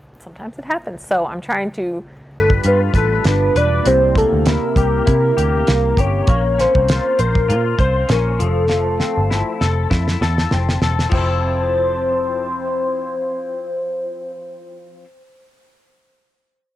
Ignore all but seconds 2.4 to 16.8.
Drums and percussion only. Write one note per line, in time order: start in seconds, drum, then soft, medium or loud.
2.50 kick medium
2.64 closed hi-hat medium
2.94 kick medium
2.94 closed hi-hat medium
3.24 snare medium
3.24 closed hi-hat medium
3.56 closed hi-hat medium
3.86 closed hi-hat medium
4.15 kick medium
4.15 closed hi-hat medium
4.46 snare loud
4.46 closed hi-hat medium
4.76 kick medium
4.76 closed hi-hat medium
5.07 kick medium
5.07 closed hi-hat medium
5.38 closed hi-hat medium
5.67 snare medium
5.67 closed hi-hat medium
5.97 kick medium
5.97 closed hi-hat medium
6.27 kick loud
6.27 closed hi-hat medium
6.59 snare soft
6.59 closed hi-hat medium
6.75 kick medium
6.88 snare loud
6.88 closed hi-hat medium
7.19 closed hi-hat medium
7.35 kick medium
7.50 closed hi-hat medium
7.79 kick medium
7.79 closed hi-hat medium
8.09 snare medium
8.09 closed hi-hat medium
8.40 closed hi-hat medium
8.70 snare soft
9.00 snare medium
9.31 snare medium
9.61 snare medium
9.91 kick medium
9.91 snare medium
10.08 snare medium
10.22 snare medium
10.38 snare medium
10.51 snare medium
10.69 snare medium
10.82 snare medium
10.99 snare medium
11.11 kick medium
11.11 splash medium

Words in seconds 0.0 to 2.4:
sometimes it happens. So I'm trying to